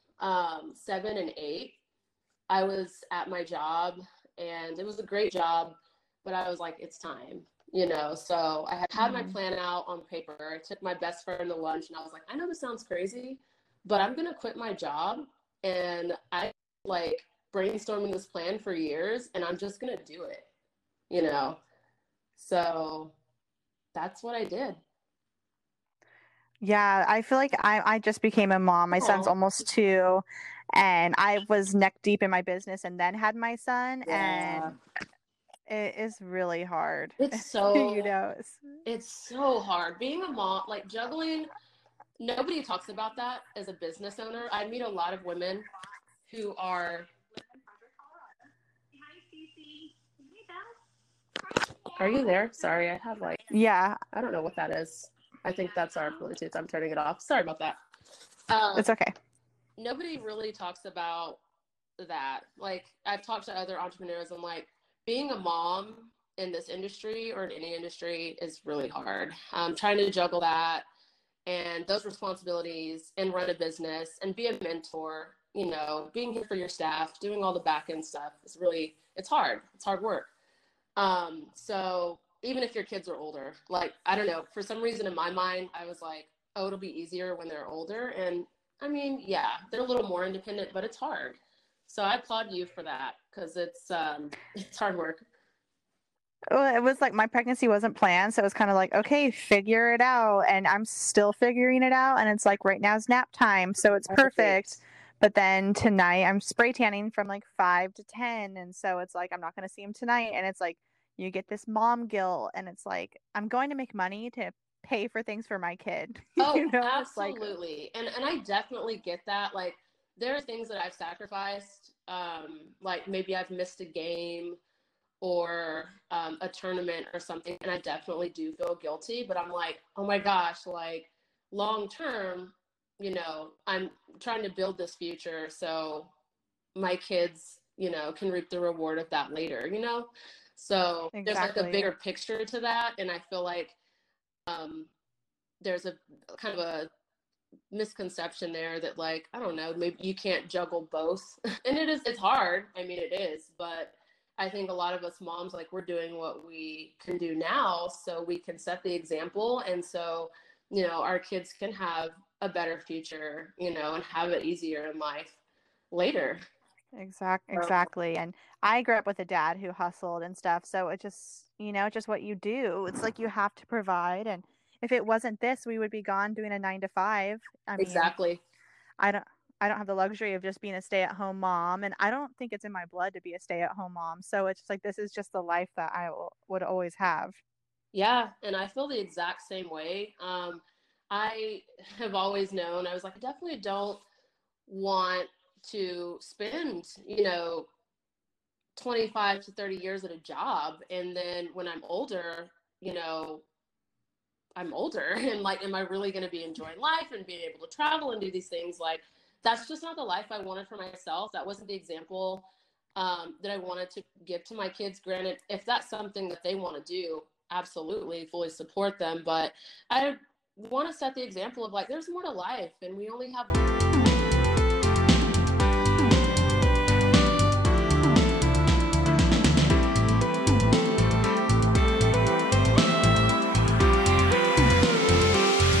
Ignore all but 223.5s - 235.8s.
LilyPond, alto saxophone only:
\new Staff \with { instrumentName = "Alto saxophone" } { \time 4/4 \key a \minor \tempo 4 = 117 g'4 b'4 a'8 g'4 r8 | b'4 c''4 b'4 d''8. r16 | g'4 a'8 e'2 r8 | g'4 b'4 a'4 g'8. r16 |
a'8. b'8. c''8 e''4. r8 | g'4 b'4 a'4 g'8. r16 | }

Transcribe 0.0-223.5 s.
um, seven and eight, I was at my job and it was a great job, but I was like, it's time, you know? So I had had mm-hmm. my plan out on paper. I took my best friend to lunch and I was like, I know this sounds crazy, but I'm going to quit my job. And I like brainstorming this plan for years and I'm just going to do it, you know? So that's what I did. Yeah, I feel like I I just became a mom. My Aww. son's almost two, and I was neck deep in my business, and then had my son, yeah. and it is really hard. It's so you know, it's, it's so hard being a mom, like juggling. Nobody talks about that as a business owner. I meet a lot of women who are Are you there? Sorry, I have like yeah. I don't know what that is. I think that's our Bluetooth. I'm turning it off. Sorry about that. Um, it's okay. Nobody really talks about that. Like I've talked to other entrepreneurs. I'm like, being a mom in this industry or in any industry is really hard. Um, trying to juggle that and those responsibilities and run a business and be a mentor. You know, being here for your staff, doing all the back end stuff is really it's hard. It's hard work. Um, so even if your kids are older, like I don't know, for some reason in my mind, I was like, oh, it'll be easier when they're older. And I mean, yeah, they're a little more independent, but it's hard. So I applaud you for that because it's um, it's hard work. Well, it was like my pregnancy wasn't planned, so it was kind of like, okay, figure it out, and I'm still figuring it out. And it's like right now is nap time, so it's perfect. But then tonight I'm spray tanning from like five to ten, and so it's like I'm not going to see him tonight, and it's like you get this mom guilt, and it's like I'm going to make money to pay for things for my kid. Oh, you know? absolutely, like, and and I definitely get that. Like there are things that I've sacrificed. Um, like maybe I've missed a game or um, a tournament or something and i definitely do feel guilty but i'm like oh my gosh like long term you know i'm trying to build this future so my kids you know can reap the reward of that later you know so exactly. there's like a bigger picture to that and i feel like um there's a kind of a misconception there that like i don't know maybe you can't juggle both and it is it's hard i mean it is but I think a lot of us moms, like we're doing what we can do now so we can set the example. And so, you know, our kids can have a better future, you know, and have it easier in life later. Exact, exactly. And I grew up with a dad who hustled and stuff. So it just, you know, just what you do. It's like you have to provide. And if it wasn't this, we would be gone doing a nine to five. I mean, exactly. I don't, I don't have the luxury of just being a stay at home mom. And I don't think it's in my blood to be a stay at home mom. So it's just like, this is just the life that I would always have. Yeah. And I feel the exact same way. Um, I have always known, I was like, I definitely don't want to spend, you know, 25 to 30 years at a job. And then when I'm older, you know, I'm older and like, am I really going to be enjoying life and being able to travel and do these things? Like, that's just not the life I wanted for myself. That wasn't the example um, that I wanted to give to my kids. Granted, if that's something that they want to do, absolutely fully support them. But I want to set the example of like, there's more to life and we only have